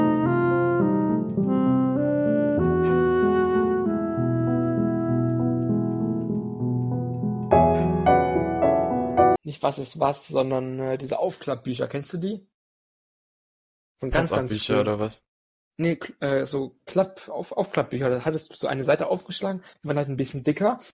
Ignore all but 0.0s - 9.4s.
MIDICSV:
0, 0, Header, 1, 3, 480
1, 0, Start_track
1, 0, Tempo, 1132075
1, 584, Tempo, 1212121
1, 1063, Time_signature, 4, 2, 24, 8
1, 1064, Tempo, 1271186
1, 1544, Tempo, 1214575
1, 2984, Tempo, 1111111
1, 3785, End_track
2, 0, Start_track
2, 0, Title_t, "Alto saxophone"
2, 0, Program_c, 0, 65
2, 0, Note_on_c, 0, 63, 56
2, 113, Note_on_c, 0, 65, 53
2, 119, Note_off_c, 0, 63, 0
2, 349, Note_on_c, 0, 63, 49
2, 356, Note_off_c, 0, 65, 0
2, 503, Note_off_c, 0, 63, 0
2, 589, Note_on_c, 0, 60, 50
2, 819, Note_on_c, 0, 62, 51
2, 824, Note_off_c, 0, 60, 0
2, 1065, Note_on_c, 0, 66, 57
2, 1070, Note_off_c, 0, 62, 0
2, 1545, Note_on_c, 0, 64, 42
2, 1551, Note_off_c, 0, 66, 0
2, 2503, Note_off_c, 0, 64, 0
2, 3785, End_track
3, 0, Start_track
3, 0, Title_t, "Grand piano"
3, 0, Program_c, 1, 0
3, 0, Control_c, 1, 64, 127
3, 0, Note_on_c, 1, 41, 40
3, 0, Note_on_c, 1, 48, 36
3, 0, Note_on_c, 1, 55, 35
3, 0, Note_on_c, 1, 57, 36
3, 0, Note_on_c, 1, 60, 37
3, 52, Note_off_c, 1, 60, 0
3, 84, Note_off_c, 1, 41, 0
3, 97, Note_off_c, 1, 48, 0
3, 97, Note_on_c, 1, 48, 34
3, 172, Note_off_c, 1, 57, 0
3, 216, Note_on_c, 1, 60, 30
3, 291, Note_off_c, 1, 48, 0
3, 338, Note_off_c, 1, 55, 0
3, 338, Note_on_c, 1, 55, 36
3, 412, Note_off_c, 1, 60, 0
3, 461, Note_on_c, 1, 57, 27
3, 533, Note_off_c, 1, 55, 0
3, 581, Note_on_c, 1, 55, 30
3, 583, Note_off_c, 1, 57, 0
3, 696, Note_on_c, 1, 48, 28
3, 768, Note_off_c, 1, 55, 0
3, 812, Note_on_c, 1, 60, 31
3, 887, Note_off_c, 1, 48, 0
3, 933, Note_on_c, 1, 57, 28
3, 1011, Note_off_c, 1, 60, 0
3, 1057, Note_on_c, 1, 40, 35
3, 1061, Note_off_c, 1, 57, 0
3, 1070, Control_c, 1, 64, 0
3, 1150, Control_c, 1, 64, 127
3, 1180, Note_on_c, 1, 59, 29
3, 1303, Note_on_c, 1, 56, 30
3, 1376, Note_off_c, 1, 59, 0
3, 1423, Note_on_c, 1, 57, 26
3, 1495, Note_off_c, 1, 56, 0
3, 1542, Note_off_c, 1, 57, 0
3, 1543, Note_on_c, 1, 56, 26
3, 1665, Note_on_c, 1, 47, 28
3, 1737, Note_off_c, 1, 56, 0
3, 1786, Note_on_c, 1, 59, 25
3, 1858, Note_off_c, 1, 47, 0
3, 1905, Note_on_c, 1, 56, 26
3, 1978, Note_off_c, 1, 59, 0
3, 2007, Note_off_c, 1, 40, 0
3, 2026, Note_on_c, 1, 47, 24
3, 2097, Note_off_c, 1, 56, 0
3, 2150, Note_on_c, 1, 59, 27
3, 2217, Note_off_c, 1, 47, 0
3, 2267, Note_on_c, 1, 56, 30
3, 2338, Note_off_c, 1, 59, 0
3, 2390, Note_on_c, 1, 57, 23
3, 2456, Note_off_c, 1, 56, 0
3, 2506, Note_off_c, 1, 57, 0
3, 2506, Note_on_c, 1, 56, 24
3, 2626, Note_on_c, 1, 47, 28
3, 2698, Note_off_c, 1, 56, 0
3, 2751, Note_on_c, 1, 59, 29
3, 2821, Note_off_c, 1, 47, 0
3, 2874, Note_on_c, 1, 56, 26
3, 2939, Note_off_c, 1, 59, 0
3, 2986, Note_off_c, 1, 56, 0
3, 2988, Note_on_c, 1, 80, 70
3, 2990, Control_c, 1, 64, 0
3, 2992, Note_on_c, 1, 40, 48
3, 2992, Note_on_c, 1, 68, 54
3, 2992, Note_on_c, 1, 73, 50
3, 2992, Note_on_c, 1, 76, 55
3, 3076, Control_c, 1, 64, 127
3, 3109, Note_on_c, 1, 54, 37
3, 3214, Note_off_c, 1, 68, 0
3, 3214, Note_off_c, 1, 73, 0
3, 3215, Note_off_c, 1, 76, 0
3, 3226, Note_on_c, 1, 78, 71
3, 3229, Note_off_c, 1, 80, 0
3, 3229, Note_on_c, 1, 61, 39
3, 3229, Note_on_c, 1, 74, 50
3, 3231, Note_on_c, 1, 66, 54
3, 3232, Note_on_c, 1, 71, 51
3, 3301, Note_off_c, 1, 54, 0
3, 3351, Note_on_c, 1, 64, 37
3, 3420, Note_off_c, 1, 61, 0
3, 3451, Note_off_c, 1, 74, 0
3, 3452, Note_off_c, 1, 66, 0
3, 3453, Note_off_c, 1, 71, 0
3, 3465, Note_on_c, 1, 76, 62
3, 3466, Note_off_c, 1, 78, 0
3, 3471, Note_on_c, 1, 61, 37
3, 3471, Note_on_c, 1, 69, 44
3, 3472, Note_on_c, 1, 73, 52
3, 3540, Note_off_c, 1, 64, 0
3, 3590, Note_on_c, 1, 59, 37
3, 3659, Note_off_c, 1, 61, 0
3, 3690, Note_off_c, 1, 69, 0
3, 3691, Note_off_c, 1, 73, 0
3, 3704, Note_off_c, 1, 76, 0
3, 3705, Note_on_c, 1, 78, 68
3, 3708, Note_on_c, 1, 71, 51
3, 3709, Note_on_c, 1, 64, 41
3, 3709, Note_on_c, 1, 66, 52
3, 3710, Note_on_c, 1, 74, 56
3, 3777, Note_off_c, 1, 59, 0
3, 3785, Note_off_c, 1, 40, 0
3, 3785, Note_off_c, 1, 64, 0
3, 3785, Note_off_c, 1, 66, 0
3, 3785, Note_off_c, 1, 71, 0
3, 3785, Note_off_c, 1, 74, 0
3, 3785, Note_off_c, 1, 78, 0
3, 3785, End_track
0, 0, End_of_file